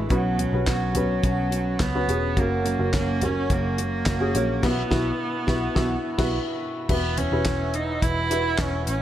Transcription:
Already playing: cello G#3, steel-string acoustic guitar E4, felt piano E4 F#4 A4 B4
0.09 picked electric bass B1, steel-string acoustic guitar B2 F#3 B3 C#4 F#4, felt piano B2 C#4 F#4 B4, cello F#3, kick, closed hi-hat
0.38 steel-string acoustic guitar B3 C#4 F#4, closed hi-hat, floor tom
0.53 picked electric bass B1, felt piano C#4 F#4 B4
0.66 picked electric bass B1, steel-string acoustic guitar F#3 B3 C#4 F#4, cello F#3, kick, snare, clap, closed hi-hat
0.94 steel-string acoustic guitar B3 C#4 F#4, felt piano C#4 F#4 B4, closed hi-hat, floor tom
1.23 picked electric bass B1, steel-string acoustic guitar B2 F#3 B3 C#4 F#4, kick, closed hi-hat
1.51 steel-string acoustic guitar B3 C#4 F#4, closed hi-hat
1.79 picked electric bass C#2, steel-string acoustic guitar F#3 B3 C#4 F#4, cello B3, kick, snare, clap, closed hi-hat
1.95 felt piano C#4 F#4 B4
2.08 picked electric bass E1, steel-string acoustic guitar B3 C#4 F#4, felt piano C#4 F#4 G#4, closed hi-hat
2.36 picked electric bass F#1, steel-string acoustic guitar F#2 C#3 F#3 A#3 C#4 F#4, cello A#3, felt piano C#4 F#4 A#4, kick, closed hi-hat
2.64 steel-string acoustic guitar F#3 A#3 C#4 F#4, closed hi-hat
2.79 picked electric bass F#1, felt piano C#4 F#4 A#4
2.93 picked electric bass F#1, steel-string acoustic guitar F#3 A#3 C#4 F#4, cello A#3, kick, snare, clap, closed hi-hat
3.22 steel-string acoustic guitar F#3 A#3 C#4 F#4, felt piano C#4 F#4 A#4, cello C#4, closed hi-hat, floor tom
3.50 picked electric bass F#1, steel-string acoustic guitar F#2 C#3 F#3 A#3 C#4 F#4, cello A#3, kick, closed hi-hat
3.78 steel-string acoustic guitar F#3 A#3 C#4 F#4, closed hi-hat
4.06 picked electric bass F#1, steel-string acoustic guitar F#3 A#3 C#4 F#4, kick, snare, clap, closed hi-hat
4.20 felt piano C#4 F#4 G#4
4.34 picked electric bass A#1, steel-string acoustic guitar F#3 A#3 C#4 F#4, felt piano C#4 F#4 C#5, closed hi-hat
4.63 picked electric bass B1, steel-string acoustic guitar B2 E3 B3 E4 F#4, felt piano B2 E4 F#4 B4, cello B3, kick, snare, crash
4.90 picked electric bass B1, steel-string acoustic guitar B3 E4 F#4, felt piano E4 F#4, kick, snare
5.47 picked electric bass B1, steel-string acoustic guitar B3 E4 F#4, felt piano E4 F#4, kick, snare
5.75 picked electric bass B1, steel-string acoustic guitar B2 E3 B3 E4 F#4, felt piano E4 F#4, kick, snare
6.18 picked electric bass B1, steel-string acoustic guitar B3 E4 F#4, felt piano E4 F#4 B4, kick, snare, crash
6.89 picked electric bass E1, felt piano E3 E4 F#4 B4, cello B3, analog synth pad B4 E5 F#5 E6, kick, crash
7.18 cello C#4, closed hi-hat, floor tom
7.32 picked electric bass E1, felt piano E4 F#4 B4
7.45 picked electric bass E1, kick, snare, clap, closed hi-hat
7.74 cello D#4, closed hi-hat
8.02 picked electric bass E1, cello E4, kick, closed hi-hat
8.30 felt piano E4 F#4 B4, closed hi-hat
8.58 picked electric bass E1, cello C#4, kick, snare, clap, closed hi-hat
8.87 picked electric bass A1, cello C#4, closed hi-hat

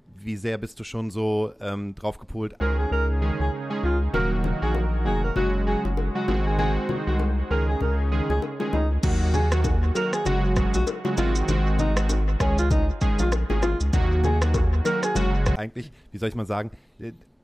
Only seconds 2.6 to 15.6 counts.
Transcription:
2.60 sub bass C#2, analog synth pad C#3 C#4 D#4 G#4, synth keys D#3 G#3 C#4 G#4, alto saxophone A#4
2.79 alto saxophone G#4
2.91 sub bass C#2, alto saxophone A#4
3.21 synth keys D#3 G#3 C#4 G#4
3.39 sub bass C#2, alto saxophone G#4
3.70 synth keys D#3 G#3 C#4 G#4
3.83 sub bass C#2, alto saxophone F4
4.13 sub bass D#1, synth keys D#3 F#3 A#3 F#4, analog synth pad D#3 F#4 A#4, alto saxophone A#4, low conga
4.44 low bongo, low conga
4.62 sub bass A#1, synth keys D#3 F#3 A#3 F#4, alto saxophone G#4
4.75 high bongo
5.05 sub bass F1, synth keys D#3 F#3 A#3 F#4, alto saxophone G#4
5.24 alto saxophone A#4
5.36 sub bass F#1, synth keys C#3 F#3 G#3 F#4, analog synth pad G#3 C#4, alto saxophone F#4, low conga
5.66 synth keys C#3 F#3 G#3 F#4, alto saxophone G#4
5.84 sub bass F#1, low bongo
5.97 high bongo
6.15 synth keys C#3 F#3 G#3 F#4, alto saxophone F#4
6.28 sub bass G#1, synth keys D#3 G#3 C4 F#4, analog synth pad D#4 C5, low bongo
6.46 alto saxophone G#4
6.58 synth keys D#3 G#3 C4 F#4, alto saxophone G#4, low conga
6.89 low bongo, low conga
7.07 sub bass C2, synth keys D#3 G#3 C4 F#4, alto saxophone F#4
7.19 high bongo
7.50 sub bass C#2, analog synth pad C#3 C#4 D#4 G#4, synth keys D#3 G#3 C#4 G#4, alto saxophone A#4
7.69 alto saxophone G#4
7.81 sub bass C#2, alto saxophone A#4, low conga
8.11 synth keys D#3 G#3 C#4 G#4
8.29 sub bass C#2, alto saxophone G#4, low bongo
8.42 high bongo
8.60 synth keys D#3 G#3 C#4 G#4, low bongo
8.73 sub bass C#2, alto saxophone D#4, low bongo
9.03 sub bass D#2, synth keys D#3 F#3 A#3 F#4, kick, crash, low conga, shaker
9.34 alto saxophone G#4, low conga, shaker
9.52 synth keys D#3 F#3 A#3 F#4, cross-stick, shaker
9.64 kick, high bongo, shaker
9.95 synth keys D#3 F#3 A#3 F#4, alto saxophone A#4, high bongo, shaker
10.13 alto saxophone G#4, cross-stick, shaker
10.25 sub bass F#1, synth keys C#3 F#3 G#3 F#4, alto saxophone F#4, low conga, shaker
10.56 synth keys C#3 F#3 G#3 F#4, kick, cross-stick, shaker
10.74 sub bass A#1, alto saxophone F#4, low bongo, shaker
10.87 high bongo, shaker
11.05 synth keys C#3 F#3 G#3 F#4, low bongo
11.17 sub bass G#1, synth keys D#3 G#3 C4 F#4, alto saxophone F4, low bongo, shaker
11.35 shaker
11.48 sub bass G#1, synth keys D#3 G#3 C4 F#4, low conga, shaker
11.79 alto saxophone D#4, low conga, shaker
11.96 synth keys D#3 G#3 C4 F#4, cross-stick, shaker
12.09 high bongo, shaker
12.40 sub bass C#2, synth keys D#3 G#3 C#4 G#4, alto saxophone C#4, kick, cross-stick, high bongo, shaker
12.58 alto saxophone F4, shaker
12.71 alto saxophone D#4, kick, low conga, shaker
13.01 synth keys D#3 G#3 C#4 G#4, kick, shaker
13.19 sub bass A#1, alto saxophone F4, low bongo, shaker
13.32 cross-stick, high bongo, shaker
13.50 sub bass G#1, synth keys D#3 G#3 C#4 G#4, low bongo
13.63 alto saxophone F4, cross-stick, low bongo, shaker
13.80 sub bass C#2, shaker
13.93 sub bass D#2, synth keys D#3 F#3 A#3 F#4, kick, low conga, shaker
14.24 alto saxophone G#4, low conga, shaker
14.41 synth keys D#3 F#3 A#3 F#4, cross-stick, shaker
14.54 kick, high bongo, shaker
14.85 synth keys D#3 F#3 A#3 F#4, alto saxophone A#4, high bongo, shaker
15.03 alto saxophone G#4, cross-stick, shaker
15.15 sub bass F#1, synth keys C#3 F#3 G#3 F#4, alto saxophone F#4, low conga, shaker
15.46 synth keys C#3 F#3 G#3 F#4, kick, cross-stick, shaker

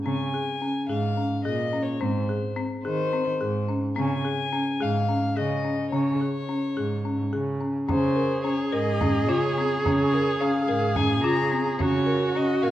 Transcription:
0.05 cello C#3, marimba C4, violin G#5
0.34 marimba G#4
0.62 marimba C#4
0.89 cello G#2, marimba G#4, violin F5
1.17 marimba C#4
1.45 cello A#2, marimba G#4, violin D#5
1.73 marimba C#4
1.83 violin C#5
2.00 cello G#2, marimba C4, violin C5
2.29 marimba G#4
2.56 marimba C4
2.84 cello D#3, marimba G#4, violin C5
3.13 marimba C4
3.41 cello G#2, marimba G#4
3.69 marimba C#4
3.96 cello C#3, marimba C4, violin G#5
4.25 marimba G#4
4.53 marimba C#4
4.80 cello G#2, marimba G#4, violin F5
5.08 marimba C#4
5.37 cello C#3, marimba G#4, violin D#5
5.65 marimba C#4
5.92 cello C#3, marimba C#4, violin C#5
6.21 marimba G#4
6.49 marimba C#4
6.77 cello G#2, marimba G#4
7.05 marimba C#4
7.33 cello C#3, marimba G#4
7.60 marimba C#4
7.88 cello C#3, marimba C#4, viola G#4, violin C5, frame drum
8.16 marimba A#4
8.44 marimba C#4, violin C#5
8.72 cello G#2, marimba A#4, violin D#5
9.01 marimba C#4, frame drum
9.28 cello C#3, marimba F4, violin C#5, frame drum
9.58 marimba C4
9.85 cello C#3, marimba C#4, violin C#5, frame drum
10.14 marimba A#4
10.41 marimba C#4, violin F5
10.69 cello G#2, marimba A#4
10.96 marimba C#4, violin G#5, frame drum
11.24 cello C#3, marimba F4, violin A#5, frame drum
11.52 marimba C4
11.79 cello C#3, marimba C#4, viola F#4, violin C#5, frame drum
12.06 marimba A#4
12.35 marimba C#4, violin D#5
12.63 cello A#2, marimba A#4, violin F5

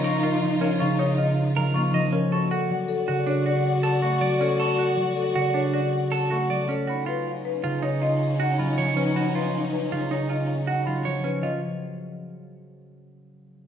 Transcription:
Already playing: harp C#3 F3 A#3, violin section D#4 F4, french horn D#4
0.04 clean electric guitar A#4, marimba C#6
0.23 clean electric guitar F4, marimba A#4
0.42 harp F3, marimba F5
0.61 clean electric guitar C#4, marimba A#4
0.79 harp C#3, clean electric guitar F4, marimba C#6
0.99 clean electric guitar D#4, marimba C#5
1.17 clean electric guitar F4, marimba D#5
1.37 marimba F5
1.56 harp F3, clean electric guitar A#4, marimba A#5
1.74 harp A#3, clean electric guitar F4, marimba C#6
1.94 harp F3, marimba D#5, clean electric guitar D#5
2.12 clean electric guitar C#4, marimba A#4
2.32 french horn F#4, violin section F#4 D5, clean electric guitar A4, marimba C#6
2.51 clean electric guitar F#4, marimba A4
2.70 harp F#3, marimba F#5
2.88 marimba A4
3.08 harp C#3, clean electric guitar F#4
3.27 clean electric guitar D4, marimba C#5
3.46 clean electric guitar F#4, marimba D5
3.65 marimba F#5
3.83 clean electric guitar A4, marimba A5
4.02 harp A3, clean electric guitar F#4, marimba C#6
4.21 harp F#3, clean electric guitar D5, marimba D5
4.41 clean electric guitar C#4, marimba A4
4.60 clean electric guitar A4, marimba C#6
4.79 clean electric guitar F#4, marimba A4
4.96 harp F#3, marimba F#5
5.17 marimba A4
5.35 harp C#3, clean electric guitar F#4
5.54 clean electric guitar D4, marimba C#5
5.73 clean electric guitar F#4, marimba D5
5.92 marimba F#5
6.12 clean electric guitar A4, marimba A5
6.30 harp A3, clean electric guitar F#4, marimba C#6
6.50 harp F#3, clean electric guitar D5, marimba D5
6.69 clean electric guitar C#4, marimba A4
6.87 violin section C#4 D#4, french horn D#4, clean electric guitar F#4, marimba B5
7.06 clean electric guitar F4, marimba B4
7.28 marimba F5
7.45 marimba B4
7.63 harp C#3, clean electric guitar F4
7.83 clean electric guitar D#4, marimba C#5
8.02 clean electric guitar F4, marimba D#5
8.21 marimba F5
8.39 clean electric guitar F#4, marimba F#5
8.58 harp F#3, clean electric guitar F4, marimba B5
8.78 harp F3, clean electric guitar C#5
8.96 clean electric guitar C#4, marimba B4
9.14 clean electric guitar F#4, marimba B5
9.35 clean electric guitar F4, marimba B4
9.54 marimba F5
9.72 marimba B4
9.92 harp C#3, clean electric guitar F4
10.10 clean electric guitar D#4, marimba C#5
10.28 clean electric guitar F4, marimba D#5
10.48 marimba F5
10.67 clean electric guitar F#4, marimba F#5
10.85 harp F#3, clean electric guitar F4, marimba B5
11.05 harp F3, clean electric guitar C#5
11.24 clean electric guitar C#4, marimba B4
11.42 harp F3, clean electric guitar F4, marimba D#5

